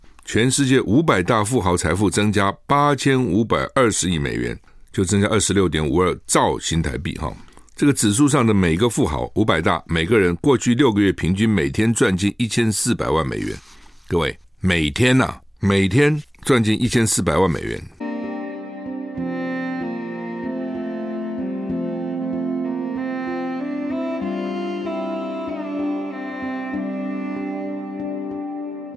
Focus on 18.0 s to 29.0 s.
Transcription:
Already playing: G3 A#3 D4
18.24 G4
18.86 C4
19.17 F3 C4
19.81 A#3 F4
20.43 A3 C4
20.75 F4
21.38 G3 C4
21.69 F3 A3 C4
22.21 A3
22.33 F4
22.65 A#3
22.96 C4
23.28 F4
23.60 D4
23.90 C4 E4
24.21 G3 D4 F4
24.85 E4 G4
25.48 D4
25.79 G4
26.12 C4
26.42 C4
26.73 G3 D4
27.36 G4
28.00 D4
28.31 G4

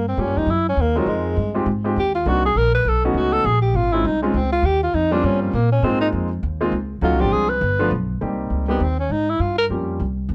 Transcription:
Already playing: G2
0.08 C4
0.17 G#2 G3 A#3 C#4 F4 G4
0.27 G2
0.36 F2 D#4
0.46 F#2 E4
0.69 C#4
0.77 D#2
0.81 A#3
0.96 F#3 G#3 C4 D#4 F4 A#4
1.06 F2 G#3
1.37 G2
1.55 G#3 C4 D#4 F4 G4
1.66 G#2
1.84 G#3 C4 D#4 F4 G4
1.96 D#2 G4
2.15 F4
2.25 C2 A#3 C4 D4 D#4 F#4
2.46 G#4
2.55 A#1 A#4
2.74 B4
2.85 B1 A4
3.04 A3 B3 C#4 D#4 F#4
3.14 C#2 F#4
3.32 A4
3.44 A#1 G#4
3.62 G4
3.74 G#1 F4
3.93 G#3 C4 C#4 D#4 E4 F4
4.04 C2 D#4
4.22 G#3 C4 C#4 D#4 F4
4.34 C#2 C4
4.52 F4
4.63 D#2 G4
4.83 F4
4.94 F2 D#4
5.11 G3 A#3 C4 C#4 D4 F4
5.24 G2 C#4
5.42 F3
5.53 A#2 A#3
5.72 C#4
5.82 G#2 G#3 A#3 C4 D#4 F4
6.01 D#4
6.12 F2
6.43 D#2
6.61 G#3 A#3 C4 D#4 F4
6.72 C#2
7.01 D2 F#3 A3 C#4 D#4 F4 F#4
7.12 C2
7.19 G#1 F3 G#3 C4 D4 F4 G4
7.31 C2 G#4
7.49 B4
7.61 G1
7.79 F3 A3 B3 D4 F4
7.91 B1
8.21 C2 G3 A#3 C4 D#4 G4
8.50 C#2
8.68 G3 A#3 B3 C4 D#4 G4
8.80 D#2 C4
8.99 C#4
9.09 G#2 D#4
9.29 E4
9.39 G2 F4
9.58 A#4
9.69 F2 G3 A#3 C#4 F4 G4
10.00 C2
10.29 E2

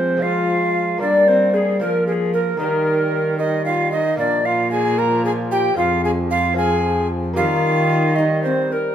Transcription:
Already playing: F3 G#3 C4 F4 C5
0.17 G#3 C4 F4
0.22 G#3 F4 F5
0.98 G3 A#3 D4 D5
1.28 C4 C5
1.54 G#4
1.80 F3 A#3 A#4
2.07 G#4 A#4
2.12 G#4
2.33 A#4
2.57 D#3 G3 A#3 D#4 A#4
3.39 G3 D#4 D#5
3.66 F4 F5
3.92 D#4 D#5
4.16 A#2 F3 A#3 F4 D5
4.20 A#2 D4
4.45 F4 F5
4.71 G#4 G#5
4.98 F3 A#4 A#5
5.25 G#4 G#5
5.51 G4 G5
5.74 F2 F3 G#3 C4 F4
5.78 F2 F5
6.04 G#4 G#5
6.30 F4 F5
6.53 F3 G#3 C4 F4 G#4
6.58 G#5
7.33 D#3 G3 A#3 D#4 F4 G4 F5
8.16 G3 D#4 D#5
8.43 C4 C5
8.71 A#4

